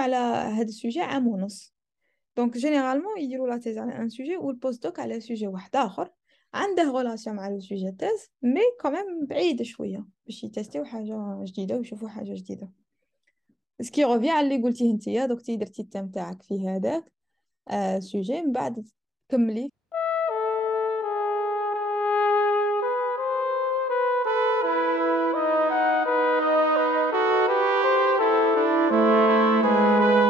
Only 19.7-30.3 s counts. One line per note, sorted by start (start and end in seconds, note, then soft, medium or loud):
19.94 20.31 E5 medium
20.30 21.02 A4 medium
21.03 21.73 G#4 medium
21.75 22.80 G#4 medium
22.82 23.18 B4 medium
23.18 23.89 C5 medium
23.90 24.25 B4 medium
24.25 24.61 A4 medium
24.25 24.64 B4 medium
24.62 25.34 E4 medium
24.62 24.98 B4 medium
24.98 25.36 B4 medium
25.34 26.04 D#4 medium
25.34 25.70 D#5 medium
25.70 26.05 F#5 medium
26.06 27.11 D#4 medium
26.06 26.41 B4 medium
26.41 26.78 D#5 medium
26.77 27.12 B4 medium
27.12 27.48 F#4 medium
27.12 27.50 A4 medium
27.48 28.19 G4 medium
27.48 27.83 B4 medium
27.84 28.18 C5 medium
28.19 28.55 E4 medium
28.19 28.65 A4 medium
28.55 28.91 D4 medium
28.55 28.89 E4 medium
28.91 29.62 A3 loud
28.91 29.27 E4 medium
28.91 29.59 C5 medium
29.28 29.63 E4 medium
29.63 30.30 G#3 medium
29.63 29.99 G#4 medium
29.63 30.30 B4 medium
30.00 30.30 B4 medium